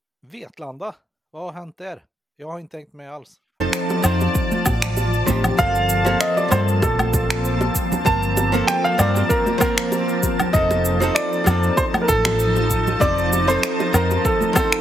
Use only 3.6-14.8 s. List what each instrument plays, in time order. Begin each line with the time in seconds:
Already playing: hollow-body jazz guitar F3, ambient pad F3 D5 A5
3.60 hollow-body jazz guitar C4 D#4 A4
3.73 finger snap, shaker
3.90 high bongo, shaker
4.02 fingered electric bass F2, hollow-body jazz guitar F3 C4 D#4 C5, low woodblock, shaker
4.21 high bongo, shaker
4.35 kick, shaker
4.51 high conga, shaker
4.66 fingered electric bass A1, kick, high bongo, low woodblock, shaker
4.82 finger snap, shaker
4.97 high bongo, shaker
5.13 shaker
5.26 fingered electric bass A1, hollow-body jazz guitar F3 C4 D#4 G4, kick, high conga, shaker
5.44 high bongo, low conga, low woodblock, shaker
5.57 fingered electric bass G1, hollow-body jazz guitar F3 A#3 C4 A4, ambient pad A#3 C4, grand piano F5, kick, high bongo, shaker
5.75 shaker
5.89 shaker
6.05 hollow-body jazz guitar F3 A#3 C4 A4, high bongo, shaker
6.20 grand piano D#5, finger snap, shaker
6.37 grand piano D5, high bongo, shaker
6.48 fingered electric bass G2, hollow-body jazz guitar F3 A#3, grand piano C5, low woodblock, shaker
6.53 hollow-body jazz guitar C4 A4
6.68 shaker
6.82 fingered electric bass A#1, grand piano A4, kick, high bongo, shaker
6.99 high conga, low woodblock, shaker
7.13 kick, high bongo, shaker
7.30 finger snap, shaker
7.45 shaker
7.61 high bongo, shaker
7.75 kick, shaker
7.92 high bongo, low conga, shaker
8.05 fingered electric bass G1, hollow-body jazz guitar F3 A#3 C4 A#4, grand piano A5, kick, shaker
8.23 shaker
8.37 high bongo, shaker
8.52 hollow-body jazz guitar F3 A#3 C4 A4, shaker
8.67 grand piano G5, finger snap, high bongo, shaker
8.84 grand piano F5, shaker
8.98 fingered electric bass G2, hollow-body jazz guitar F3 A#3 C4 A#4, grand piano D5, low woodblock, shaker
9.16 high bongo, shaker
9.29 grand piano A#4, kick, shaker
9.46 high bongo, high conga, shaker
9.58 hollow-body jazz guitar F3 A#3, grand piano A#4, kick, low woodblock, shaker
9.62 hollow-body jazz guitar C4 A#4
9.78 finger snap, shaker
9.92 high bongo, shaker
10.09 shaker
10.23 kick, high bongo, shaker
10.39 low conga, low woodblock, shaker
10.53 fingered electric bass F1, hollow-body jazz guitar F3 C4 D#4 A4, ambient pad F3 D#4 A5, grand piano D#5, kick, shaker
10.71 high bongo, shaker
10.85 shaker
11.00 hollow-body jazz guitar F3 C4 D#4 A4, high bongo, shaker
11.15 grand piano D5, finger snap, shaker
11.33 shaker
11.44 fingered electric bass F2, hollow-body jazz guitar F3 C4, high bongo, low woodblock, shaker
11.48 hollow-body jazz guitar D#4 A4
11.63 shaker
11.77 grand piano C5, kick, high bongo, shaker
11.94 high conga, low woodblock, shaker
12.01 grand piano A#4
12.08 fingered electric bass A1, grand piano A4, kick, shaker
12.25 finger snap, high bongo, shaker
12.39 shaker
12.56 high bongo, shaker
12.70 kick, shaker
12.87 low conga, shaker
13.00 fingered electric bass F1, hollow-body jazz guitar F3 C4 D#4 C5, grand piano D5, kick, high bongo, shaker
13.18 shaker
13.33 high bongo, shaker
13.47 hollow-body jazz guitar F3 C4 D#4 A4, grand piano C5, shaker
13.63 finger snap, shaker
13.80 high bongo, shaker
13.93 fingered electric bass F2, hollow-body jazz guitar F3 C4 D#4 C5, grand piano A#4, low woodblock, shaker
14.11 high bongo, shaker
14.25 grand piano A4, kick, shaker
14.41 high conga, shaker
14.53 hollow-body jazz guitar F3 C4, grand piano A4, kick, high bongo, low woodblock, shaker
14.57 hollow-body jazz guitar D#4 C5
14.72 finger snap, shaker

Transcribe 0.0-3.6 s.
Vetlanda, vad har hänt där? Jag har inte tänkt med alls.